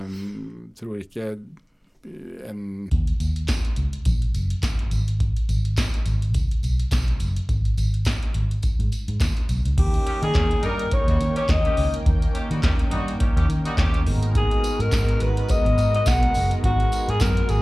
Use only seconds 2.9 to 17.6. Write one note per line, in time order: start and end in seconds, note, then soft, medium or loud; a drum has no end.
2.91 3.11 D#2 loud
2.91 kick loud
2.91 closed hi-hat medium
3.07 closed hi-hat soft
3.20 3.51 D#2 medium
3.20 closed hi-hat medium
3.20 tambourine medium
3.36 closed hi-hat soft
3.48 kick loud
3.48 snare loud
3.48 clap medium
3.48 closed hi-hat medium
3.48 tambourine medium
3.65 closed hi-hat medium
3.76 3.97 C#2 medium
3.76 closed hi-hat medium
3.93 closed hi-hat medium
4.05 4.25 A#1 medium
4.05 kick loud
4.05 closed hi-hat medium
4.05 tambourine soft
4.22 closed hi-hat medium
4.34 4.54 F#1 medium
4.34 closed hi-hat medium
4.34 tambourine soft
4.50 closed hi-hat soft
4.63 4.82 G1 medium
4.63 kick loud
4.63 snare medium
4.63 clap medium
4.63 closed hi-hat medium
4.63 tambourine loud
4.79 closed hi-hat soft
4.91 5.31 G#1 loud
4.91 closed hi-hat medium
4.91 tambourine soft
5.08 closed hi-hat medium
5.20 kick loud
5.20 closed hi-hat medium
5.37 closed hi-hat soft
5.49 5.79 G#1 loud
5.49 closed hi-hat medium
5.49 tambourine medium
5.65 closed hi-hat soft
5.77 kick loud
5.77 snare loud
5.77 clap medium
5.77 closed hi-hat medium
5.77 tambourine medium
5.94 closed hi-hat medium
6.06 6.35 G#1 medium
6.06 closed hi-hat medium
6.06 tambourine soft
6.22 closed hi-hat medium
6.34 6.54 C#2 medium
6.34 kick loud
6.34 closed hi-hat medium
6.34 tambourine medium
6.51 closed hi-hat soft
6.63 6.83 B1 medium
6.63 closed hi-hat medium
6.63 tambourine soft
6.80 closed hi-hat soft
6.91 7.11 B1 medium
6.91 kick loud
6.91 snare loud
6.91 clap medium
6.91 closed hi-hat medium
6.91 tambourine loud
7.08 closed hi-hat soft
7.20 7.40 F#1 medium
7.20 closed hi-hat medium
7.20 tambourine medium
7.36 closed hi-hat medium
7.49 7.68 G#1 loud
7.49 kick loud
7.49 closed hi-hat medium
7.49 tambourine soft
7.65 closed hi-hat soft
7.78 8.08 G#1 medium
7.78 closed hi-hat medium
7.78 tambourine medium
7.94 closed hi-hat soft
8.05 kick loud
8.05 snare loud
8.05 clap medium
8.05 closed hi-hat medium
8.05 tambourine medium
8.23 closed hi-hat medium
8.34 8.54 G#1 medium
8.34 closed hi-hat medium
8.51 closed hi-hat soft
8.62 kick medium
8.62 closed hi-hat medium
8.62 tambourine medium
8.79 8.88 G#2 medium
8.79 closed hi-hat medium
8.92 closed hi-hat medium
8.92 tambourine soft
9.08 9.17 G#2 medium
9.08 closed hi-hat soft
9.20 9.31 D#2 medium
9.20 kick loud
9.20 snare loud
9.20 clap medium
9.20 closed hi-hat medium
9.20 tambourine loud
9.37 closed hi-hat soft
9.49 9.60 B1 medium
9.49 closed hi-hat medium
9.49 tambourine soft
9.65 9.74 C#2 medium
9.65 closed hi-hat medium
9.77 9.97 D#2 loud
9.77 14.02 D#3 medium
9.77 14.02 A#3 medium
9.77 14.02 C#4 medium
9.77 14.02 D#4 medium
9.77 10.20 G4 medium
9.77 14.03 A#4 medium
9.77 14.02 G5 medium
9.77 kick loud
9.77 closed hi-hat medium
9.77 crash medium
9.94 closed hi-hat medium
10.06 10.19 D#3 medium
10.06 10.19 C#4 medium
10.06 10.19 G4 loud
10.06 closed hi-hat medium
10.22 10.31 D#3 loud
10.22 10.32 G3 medium
10.22 10.32 D#4 medium
10.22 10.67 G#4 loud
10.22 10.32 A#4 medium
10.22 closed hi-hat soft
10.34 10.54 D#2 loud
10.34 10.47 D#3 medium
10.34 10.47 C#4 medium
10.34 10.48 G4 medium
10.34 kick loud
10.34 snare loud
10.34 clap loud
10.34 closed hi-hat medium
10.51 closed hi-hat medium
10.63 10.83 G2 loud
10.63 10.86 G3 loud
10.63 10.86 D#4 loud
10.63 10.86 A#4 loud
10.63 10.95 A#4 medium
10.63 closed hi-hat medium
10.79 closed hi-hat medium
10.91 11.04 G3 medium
10.91 11.04 D#4 medium
10.91 11.04 A#4 medium
10.91 11.37 C#5 loud
10.91 kick loud
10.91 closed hi-hat medium
11.08 11.16 D#2 loud
11.08 11.18 G3 medium
11.08 11.18 D#4 medium
11.08 11.18 F#4 medium
11.08 closed hi-hat medium
11.20 11.40 D#3 loud
11.20 closed hi-hat medium
11.36 11.46 D#3 medium
11.36 11.46 C#4 medium
11.36 11.46 G4 loud
11.36 11.52 C#5 loud
11.36 closed hi-hat medium
11.49 11.68 D#2 loud
11.49 11.94 D#5 loud
11.49 kick loud
11.49 snare loud
11.49 clap medium
11.49 closed hi-hat medium
11.65 11.88 D#3 medium
11.65 11.88 C#4 loud
11.65 11.88 G4 loud
11.65 closed hi-hat medium
11.77 11.97 C#2 medium
11.77 open hi-hat medium
11.94 closed hi-hat medium
12.06 12.26 D#2 loud
12.06 kick loud
12.06 closed hi-hat medium
12.22 closed hi-hat medium
12.34 12.47 D#3 medium
12.34 12.47 C#4 medium
12.34 12.47 G4 medium
12.34 closed hi-hat medium
12.51 12.59 D#3 loud
12.51 12.61 G3 medium
12.51 12.61 D#4 medium
12.51 12.61 F#4 medium
12.51 closed hi-hat soft
12.63 12.83 D#2 loud
12.63 12.76 D#3 medium
12.63 12.76 C#4 medium
12.63 12.76 G4 loud
12.63 kick loud
12.63 snare loud
12.63 clap loud
12.63 closed hi-hat medium
12.79 closed hi-hat medium
12.91 13.11 G2 loud
12.91 13.14 G3 loud
12.91 13.14 D#4 loud
12.91 13.14 F#4 loud
12.91 closed hi-hat medium
13.08 closed hi-hat medium
13.20 13.33 D#3 medium
13.20 13.33 C#4 medium
13.20 13.33 G4 loud
13.20 kick loud
13.20 closed hi-hat loud
13.36 13.45 D#2 medium
13.36 13.46 D#3 loud
13.36 13.46 C#4 loud
13.36 13.46 G4 loud
13.36 closed hi-hat medium
13.49 13.68 D#3 loud
13.49 closed hi-hat medium
13.65 13.75 G3 loud
13.65 13.75 D#4 loud
13.65 13.75 F#4 loud
13.65 closed hi-hat medium
13.77 14.07 D#2 loud
13.77 14.00 D#3 medium
13.77 14.00 C#4 loud
13.77 14.00 G4 loud
13.77 kick loud
13.77 snare loud
13.77 clap medium
13.77 closed hi-hat medium
13.94 closed hi-hat medium
14.05 14.45 G#1 loud
14.05 17.62 G#3 medium
14.05 17.62 B3 medium
14.05 17.62 D#4 medium
14.05 17.62 F#4 medium
14.05 17.62 A#4 medium
14.05 open hi-hat medium
14.23 closed hi-hat medium
14.35 14.83 G#4 loud
14.35 kick loud
14.35 closed hi-hat medium
14.51 closed hi-hat medium
14.64 closed hi-hat medium
14.64 tambourine medium
14.79 14.88 G#2 medium
14.79 15.23 A#4 loud
14.79 closed hi-hat soft
14.92 15.12 G#2 loud
14.92 kick loud
14.92 snare loud
14.92 clap loud
14.92 closed hi-hat medium
14.92 tambourine medium
15.08 closed hi-hat medium
15.20 15.40 G#1 medium
15.20 15.52 B4 medium
15.20 closed hi-hat medium
15.37 closed hi-hat medium
15.48 15.94 D#5 loud
15.48 kick loud
15.48 closed hi-hat loud
15.48 tambourine medium
15.65 15.74 G#1 loud
15.65 closed hi-hat medium
15.78 15.97 G#2 loud
15.78 closed hi-hat medium
15.78 tambourine medium
15.94 16.09 D#5 loud
15.94 closed hi-hat medium
16.06 16.26 B1 loud
16.06 16.51 F#5 loud
16.06 kick loud
16.06 snare loud
16.06 clap medium
16.06 closed hi-hat medium
16.06 tambourine loud
16.23 closed hi-hat medium
16.34 16.55 F#1 loud
16.34 open hi-hat medium
16.34 tambourine medium
16.51 closed hi-hat medium
16.64 16.83 G#1 loud
16.64 17.11 F#4 loud
16.64 kick loud
16.64 closed hi-hat loud
16.80 closed hi-hat medium
16.92 closed hi-hat medium
16.92 tambourine medium
17.08 17.17 G#2 loud
17.08 17.22 G#4 loud
17.08 closed hi-hat soft
17.20 17.40 F#2 loud
17.20 17.51 A#4 medium
17.20 kick loud
17.20 snare loud
17.20 clap loud
17.20 closed hi-hat loud
17.20 tambourine loud
17.37 closed hi-hat medium
17.49 17.62 G#1 medium
17.49 17.62 G#4 medium
17.49 closed hi-hat medium
17.49 tambourine soft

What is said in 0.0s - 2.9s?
tror ikke en